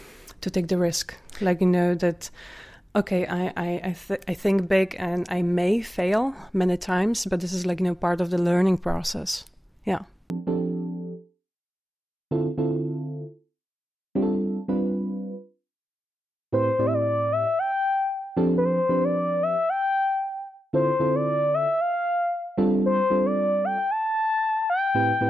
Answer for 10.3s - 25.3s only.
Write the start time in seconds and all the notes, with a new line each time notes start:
10.47 F3 C4 D4 G4 A4
12.31 D3 C4 E4 F4 A4
12.58 D3 C4 E4 F4 A4
14.15 G3 C4 D4 F4 G4
14.22 A4
14.68 G3 C4 D4 F4 B4
16.53 A2 C4 E4 G4 B4 C5
16.79 A2 C4 E4 G4 D5
16.86 E5
16.94 D5
17.32 E5
17.59 G5
18.37 F3 C4 D4 G4 A4
18.58 B4
18.64 C5
18.89 F3 C4 D4 G4 B4
19.04 D5
19.43 E5
19.69 G5
20.73 D3 C4 E4 F4 A4 C5
21.00 D3 C4 E4 F4 A4
21.15 D5
21.54 E5
21.80 F5
22.57 G3 C4 D4 F4 A4
22.86 C5
23.10 G3 C4 D4 F4 A4
23.26 D5
23.65 G5
23.91 A5
24.70 G5
24.94 A2 C4 E4 G4 B4
25.21 A2 C4 E4 G4 B4